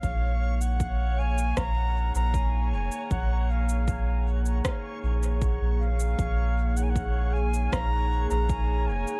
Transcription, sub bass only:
\new Staff \with { instrumentName = "Sub bass" } { \clef bass \time 4/4 \key bes \minor \tempo 4 = 78 bes,,2 bes,,8. bes,,8. f,,16 r16 | bes,,2 r8 bes,,8. bes,,8. | bes,,2 bes,,8. bes,,8. f,,16 r16 | }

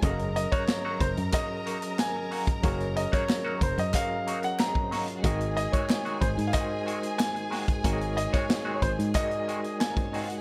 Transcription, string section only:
\new Staff \with { instrumentName = "String section" } { \time 4/4 \key ges \lydian \tempo 4 = 92 <bes' bes''>1~ | <bes' bes''>2. r32 <aes aes'>32 <bes bes'>32 <c' c''>32 <des' des''>32 <ees' ees''>32 <f' f''>32 <ges' ges''>32 | <aes' aes''>1~ | <aes' aes''>2. r32 <bes bes'>32 <c' c''>32 <des' des''>32 <ees' ees''>32 <f' f''>32 <ges' ges''>32 <aes' aes''>32 | }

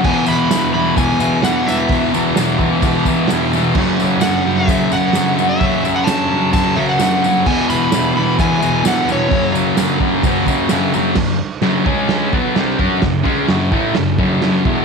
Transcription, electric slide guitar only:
\new Staff \with { instrumentName = "Electric slide guitar" } { \time 4/4 \key fis \minor \tempo 4 = 130 gis''8 b''4 b''8 gis''4 fis''8 e''8~ | e''8 r2. r8 | r4 fis''8. e''8. fis''4~ fis''16 e''16~ | e''8. fis''16 a''4 a''8 e''16 fis''4~ fis''16 |
gis''8 b''4 b''8 gis''4 fis''8 cis''8~ | cis''8 r2. r8 | r1 | r1 | }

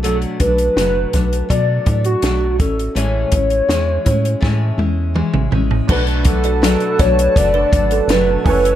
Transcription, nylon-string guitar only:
\new Staff \with { instrumentName = "Nylon-string guitar" } { \time 4/4 \key b \dorian \tempo 4 = 82 <b, fis a d'>8 <fis a d'>8 <b, fis a d'>8 <fis a d'>8 <b, fis a d'>8 <fis a d'>8 <b, fis a d'>8 <cis' e'>8 | <a, e gis cis' e'>8 <gis cis' e'>8 <e gis cis' e'>8 <gis cis' e'>8 <a, e gis cis' e'>8 <gis cis' e'>8 <e gis cis' e'>8 <gis cis' e'>8 | <b, fis a d'>8 <fis a d'>8 <b, fis a d'>8 <fis a d'>8 <b, fis a d'>8 <fis a d'>8 <b, fis a d'>8 <e a cis'>8 | }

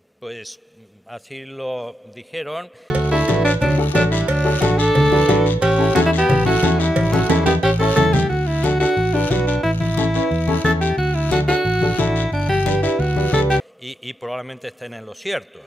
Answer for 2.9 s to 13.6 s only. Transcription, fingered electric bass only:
\new Staff \with { instrumentName = "Fingered electric bass" } { \clef bass \time 4/4 \key d \major \tempo 4 = 179 d,4 a,,4 d,4 a,,4 | d,4 a,,4 d,4 a,,4 | a,,4 e,4 a,,4 e,4 | a,,4 e,4 a,,4 e,4 |
d,2 a,,4 b,,4 | a,,2 e,4 e,4 | d,2 a,,4 a,,4 | g,,2 d,4 cis,4 | }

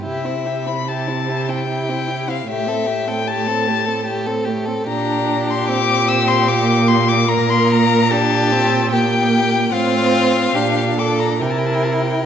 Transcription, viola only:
\new Staff \with { instrumentName = "Viola" } { \time 3/4 \key a \minor \tempo 4 = 74 e'16 c'16 e'16 c'16 e'16 c'16 e'16 c'16 e'16 c'16 e'16 c'16 | a16 c'16 a16 c'16 a16 c'16 a16 c'16 a16 c'16 a16 c'16 | \key g \dorian d'4 c'4 bes4 | bes4 d'8 c'8 bes4 |
c'4 d'4 e'4 | }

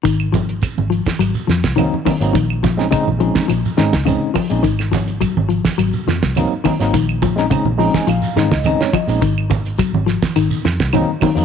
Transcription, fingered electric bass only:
\new Staff \with { instrumentName = "Fingered electric bass" } { \clef bass \time 4/4 \key aes \mixolydian \tempo 4 = 105 aes,,4~ aes,,16 aes,,8 r16 aes,,16 r16 f,16 c,8 r8 aes,,16 | bes,,4~ bes,,16 bes,,8 r16 bes,,16 r16 aes,16 des,8 r8 bes,,16 | aes,,4~ aes,,16 aes,,8 r16 aes,,16 r16 f,16 c,8 r8 aes,,16 | bes,,4~ bes,,16 bes,,8 r16 bes,,16 r16 aes,16 des,8 r8 bes,,16 |
aes,,4~ aes,,16 aes,,8 r16 aes,,16 r16 f,16 c,8 r8 f,16 | }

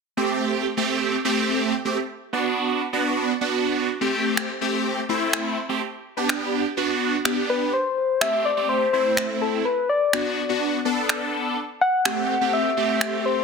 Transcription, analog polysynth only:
\new Staff \with { instrumentName = "Analog polysynth" } { \time 4/4 \key a \dorian \tempo 4 = 125 r16 <a c' g'>4 r16 <a c' g'>8. r16 <a c' g'>4 r16 <a c' g'>16 | r8. <b d' fis'>4 r16 <b d' fis'>8. r16 <b d' fis'>4 | r16 <a c' g'>4 r16 <a c' g'>8. r16 <a c' e'>4 r16 <a c' g'>16 | r8. <b d' g'>4 r16 <b d' fis'>8. r16 <b d' g'>4 |
r4 <a c' g'>8 r16 <a c' g'>8 r16 <a c' e'>4. | r4 <b d' fis'>8 r16 <b d' fis'>8 r16 <b d' a'>4. | r4 <a c' g'>8 r16 <a c' g'>8 r16 <a c' g'>4. | }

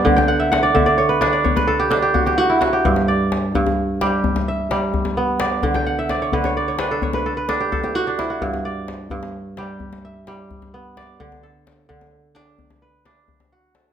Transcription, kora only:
<<
  \new Staff \with { instrumentName = "Kora" } { \time 12/8 \key g \lydian \tempo 4. = 86 << { d''8 r1 r4. | r8 d''4. r8 g'4 e''4. r8 d''8~ | d''8 r1 r4. | r8 d''4. r8 g'4 e''4. r8 d''8~ |
d''8 a'4. r8 d'4 b'4. r8 a'8 | } \\ { r16 g''16 fis''16 e''16 fis''16 d''16 e''16 d''16 cis''16 b'16 cis''16 d''16 cis''16 b'16 a'16 g'16 a'16 g'16 fis'16 g'16 fis'16 e'16 fis'16 g'16~ | g'16 r1 r4. r16 | r16 g''16 fis''16 e''16 d''16 cis''16 b'16 cis''16 d''16 cis''16 b'16 a'16 cis''16 b'16 a'16 b'16 a'16 g'16 a'16 g'16 fis'16 d'16 e'16 fis'16~ | fis'16 r1 r4. r16 |
r1. | } >> }
  \new Staff \with { instrumentName = "Kora" } { \clef bass \time 12/8 \key g \lydian d4 r8 d4 d'4 r8 d'4 fis'4 | g,4 r8 g,4 g4 r8 g4 b4 | d4 r8 d4 d'4 r8 d'4 fis'4 | g,4 r8 g,4 g4 r8 g4 b4 |
d4 r8 d4 d'4 r8 d'4 fis'4 | }
>>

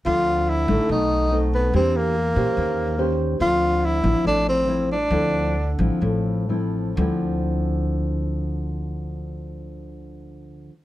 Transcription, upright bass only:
\new Staff \with { instrumentName = "Upright bass" } { \clef bass \time 4/4 \key d \minor \tempo 4 = 136 d,4. a,,16 r16 b,,2 | e,4. bes,16 r16 ees,2 | d,4. a,,16 r16 a,,2 | d,4. a,,16 r16 a,,2 |
d,1~ | d,1 | }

